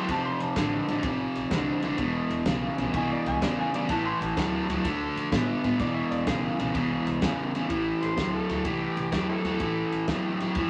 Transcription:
Already playing: electric slide guitar C6
0.08 upright bass F1, overdriven electric guitar F2 C3, electric slide guitar A5, kick, snare, ride
0.25 electric slide guitar C6
0.40 upright bass F1, electric slide guitar A5, snare, ride
0.56 upright bass A1, overdriven electric guitar F2 D3, kick, snare, ride
0.88 upright bass A1, overdriven electric guitar F2 D3, snare, ride
1.03 upright bass A1, overdriven electric guitar F2 C3, kick, snare, ride
1.35 upright bass A1, snare, ride
1.51 upright bass C2, overdriven electric guitar F2 D3, kick, snare, ride
1.82 upright bass F1, overdriven electric guitar F2 D3, snare, ride
1.98 upright bass E1, overdriven electric guitar E2 B2, kick, ride
2.30 upright bass E1, snare, ride
2.46 upright bass B1, overdriven electric guitar E2 C#3, kick, snare, ride
2.78 upright bass B1, overdriven electric guitar E2 C#3, snare, ride
2.94 upright bass C2, overdriven electric guitar E2 B2, electric slide guitar G#5, kick, ride
3.12 electric slide guitar D5
3.26 upright bass C2, electric slide guitar G#5, snare, ride
3.42 overdriven electric guitar E2 C#3, electric slide guitar D5, kick, snare, ride
3.60 electric slide guitar G#5
3.74 overdriven electric guitar E2 C#3, electric slide guitar D5, snare, ride
3.89 upright bass A1, overdriven electric guitar A2 E3, electric slide guitar A5, kick, snare, ride
4.06 electric slide guitar C6
4.21 upright bass A1, electric slide guitar A5, snare, ride
4.37 upright bass D2, overdriven electric guitar A2 F#3, kick, snare, ride
4.68 upright bass D2, overdriven electric guitar A2 F#3, snare, ride
4.84 upright bass D2, overdriven electric guitar D3 A3, kick, snare, ride
5.16 upright bass F2, snare, ride
5.32 upright bass A2, overdriven electric guitar D3 B3, kick, snare, ride
5.64 upright bass A2, overdriven electric guitar D3 B3, snare, ride
5.79 upright bass E1, overdriven electric guitar E2 B2, electric slide guitar D5, kick, snare, ride
5.94 electric slide guitar E5
6.11 upright bass E1, electric slide guitar D5, snare, ride
6.27 upright bass B1, overdriven electric guitar E2 C#3, electric slide guitar G#4, kick, snare, ride
6.44 electric slide guitar E4
6.59 upright bass B1, overdriven electric guitar E2 C#3, snare, ride
6.74 upright bass C2, overdriven electric guitar E2 B2, kick, snare, ride
7.06 upright bass C2, snare, ride
7.21 overdriven electric guitar E2 C#3, upright bass E2, kick, snare, ride
7.55 overdriven electric guitar E2 C#3, snare, ride
7.69 upright bass A1, overdriven electric guitar A2 E3, kick, ride
8.02 upright bass A1, harmonica G4 A4 C5, snare, ride
8.17 upright bass D2, overdriven electric guitar A2 F#3, kick, snare, ride
8.34 harmonica A4
8.49 upright bass D2, overdriven electric guitar A2 F#3, snare, ride
8.64 upright bass C2, overdriven electric guitar A2 E3, harmonica G4, kick, ride
8.97 upright bass C2, snare, ride
9.12 upright bass E2, overdriven electric guitar A2 F#3, harmonica G4, kick, snare, ride
9.29 harmonica C4 E4 A4
9.44 upright bass E2, overdriven electric guitar A2 F#3, snare, ride
9.60 upright bass A1, overdriven electric guitar A2 E3, kick, ride
9.92 upright bass A1, snare, ride
10.08 upright bass E2, overdriven electric guitar A2 F#3, electric slide guitar E5, kick, snare, ride
10.26 electric slide guitar G5
10.40 upright bass E2, overdriven electric guitar A2 F#3, snare, ride
10.55 upright bass F2, overdriven electric guitar A2 E3, kick, ride

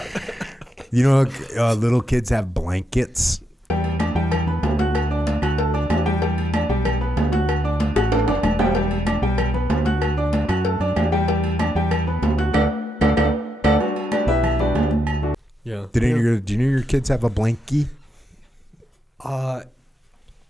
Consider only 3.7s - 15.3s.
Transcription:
Already playing: fingered electric bass E2, upright piano G3 G4
3.70 upright piano G5
3.84 high conga, low agogo
3.99 upright piano D4 D5 D6, cowbell, high conga, low timbale, low agogo, claves
4.15 fingered electric bass E2, upright piano G3 G4 G5, high conga
4.31 cowbell, high conga, low conga, low agogo, claves
4.47 upright piano B3 B4 B5, high conga, low conga
4.63 fingered electric bass D2, cowbell, high conga, low timbale, low agogo
4.79 upright piano F#4 F#5 F#6, cowbell, high conga
4.95 cowbell, high conga, low agogo, claves
5.10 upright piano D4 D5 D6, high conga
5.27 cowbell, high conga, low timbale, low agogo
5.42 fingered electric bass D2, upright piano F#4 F#5 F#6, cowbell, high conga, low agogo, claves
5.58 upright piano A3 A4 A5, cowbell, high conga
5.74 upright piano D4 D5 D6, high conga, low agogo
5.90 fingered electric bass E2, cowbell, high conga, low timbale, low agogo, claves
6.06 upright piano G3 G4 G5, high conga
6.22 upright piano G3 G4 G5, cowbell, high conga, low agogo
6.38 high conga, low agogo
6.54 upright piano D4 D5 D6, cowbell, high conga, low timbale, low agogo, claves
6.69 fingered electric bass B1, upright piano G3 G4 G5, high conga
6.85 cowbell, high conga, low conga, low agogo, claves
7.01 upright piano B3 B4 B5, high conga
7.16 fingered electric bass D2, cowbell, high conga, low timbale, low agogo
7.32 upright piano F#4 F#5 F#6, cowbell, high conga
7.49 cowbell, high conga, low agogo, claves
7.64 upright piano D4 D5 D6, high conga
7.80 cowbell, high conga, low timbale, low agogo
7.95 fingered electric bass A1, upright piano F#4 F#5 F#6, cowbell, high bongo, low agogo, claves
8.12 upright piano A3 A4 A5, cowbell, high conga, high timbale
8.28 fingered electric bass F#1, upright piano D4 D5 D6, low bongo, high conga, high timbale, low agogo
8.43 fingered electric bass E1, cowbell, low bongo, high conga, low agogo, claves
8.59 upright piano G3 G4 G5, low bongo, high conga, low timbale
8.75 upright piano G3 G4 G5, cowbell, high conga, low agogo
8.91 high conga, low agogo
9.06 upright piano D4 D5 D6, cowbell, high conga, low timbale, low agogo, claves
9.22 fingered electric bass B1, upright piano G3 G4 G5, high conga
9.38 cowbell, high conga, low conga, low agogo, claves
9.54 upright piano B3 B4 B5, high conga, low conga
9.69 fingered electric bass D2, cowbell, high conga, low timbale, low agogo
9.85 upright piano F#4 F#5 F#6, cowbell, high conga
10.01 cowbell, high conga, low agogo, claves
10.17 upright piano D4 D5 D6, high conga
10.33 cowbell, high conga, low timbale, low agogo
10.48 fingered electric bass F#2, upright piano F#4 F#5 F#6, cowbell, low agogo, claves
10.65 upright piano A3 A4 A5, cowbell, high conga
10.80 fingered electric bass F#2, upright piano D4 D5 D6, high conga, low agogo
10.96 fingered electric bass E2, cowbell, high conga, low timbale, low agogo, claves
11.12 upright piano G3 G4 G5, high conga
11.28 upright piano G3 G4 G5, cowbell, high conga, low agogo
11.44 high conga, low agogo
11.59 upright piano D4 D5 D6, cowbell, high conga, low timbale, low agogo, claves
11.75 fingered electric bass E2, upright piano G3 G4 G5, high conga
11.91 cowbell, high conga, low conga, low agogo, claves
12.07 upright piano B3 B4 B5, high conga
12.22 fingered electric bass D2, cowbell, high conga, low timbale, low agogo
12.38 upright piano F#4 F#5 F#6, cowbell
12.53 fingered electric bass D2, upright piano A4 D5 F#5, cowbell, high conga, high timbale, claves
13.01 fingered electric bass D2, upright piano A4 D5 F#5, cowbell, high conga, high timbale, claves
13.17 fingered electric bass D2, upright piano A4 D5 F#5, cowbell, high conga, high timbale, claves
13.64 fingered electric bass D2, upright piano A4 D5 F#5, cowbell, high conga, high timbale, claves
13.79 upright piano G3 D4 F#4, high conga, low agogo
13.96 high conga, low agogo
14.12 upright piano D4 G4 B4 D5, high conga, low timbale, low agogo, claves
14.27 fingered electric bass B1, upright piano E4 G4 B4 E5, high conga
14.43 high conga, low conga, low agogo, claves
14.59 upright piano G3 D4 F#4 G4 B4 D5, high conga, low conga
14.75 fingered electric bass D2, high conga, low timbale, low agogo
14.91 high conga
15.07 low agogo, claves
15.22 upright piano A3 D4 F#4, high conga

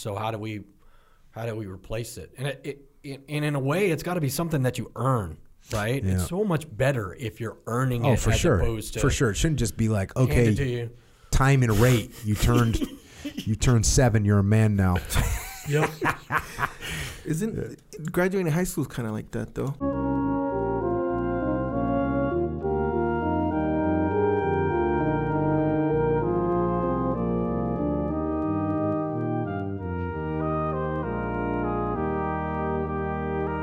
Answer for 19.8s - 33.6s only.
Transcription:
Already playing: bass trombone C#2, french horn C#4, trombone C#4, trumpet C#5
19.91 bass trombone C2, french horn C#4, trumpet A#4
20.22 bass trombone G#1
20.51 bass trombone A#1, french horn G4
20.81 bass trombone A1, trombone C4, french horn F4, trumpet C5 F5
21.11 bass trombone A#1
21.41 bass trombone C2, french horn D#4
21.71 bass trombone A#1, trombone A#3, french horn C#4, trumpet C#5 F5
22.01 bass trombone C2
22.31 bass trombone D#2, french horn F4
22.61 bass trombone D2, trombone A#3, french horn G4, trumpet A#4 F5
22.92 bass trombone D#2, french horn F4
23.22 bass trombone F2, french horn D#4
23.51 bass trombone D#2, trombone G3, french horn D#4, trumpet A#4 G5
23.82 bass trombone F2
24.11 bass trombone G2, french horn G#4
24.41 bass trombone F2, trombone D3, french horn G4, trumpet A#4
24.71 bass trombone D2, french horn F4
25.00 bass trombone A#1, french horn D#4
25.31 bass trombone G1, french horn D#4, trumpet G5
25.61 bass trombone G#1
25.91 bass trombone A#1, french horn A#4
26.21 bass trombone G#1, trombone F3, french horn F4, trumpet G#4 C5
26.53 bass trombone A#1
26.83 bass trombone C2, french horn C4
27.14 bass trombone A#1, trombone F3, french horn A#3, trumpet G#4 D5
27.46 bass trombone C2
27.78 bass trombone D2, french horn D4
28.10 bass trombone D#2, trombone D#3, french horn D#4, trumpet G4 D#5
28.44 bass trombone G2
28.77 bass trombone G#2
29.11 bass trombone A#2, trumpet G5
29.45 bass trombone G2, trumpet F5
29.79 bass trombone F2, trumpet A#4
30.11 bass trombone D#2, trombone D#3, french horn D#4, trumpet G4
30.41 trumpet D#5
30.73 trumpet C5
31.03 bass trombone A#1, trombone G#3, french horn D4, trumpet F4 A#4
31.64 trumpet G#4
31.95 bass trombone D#2, trombone G3, french horn A#3, trumpet D#4 G4
32.86 trombone G3, french horn A#3, trumpet D#4 G4
33.47 trumpet A#4

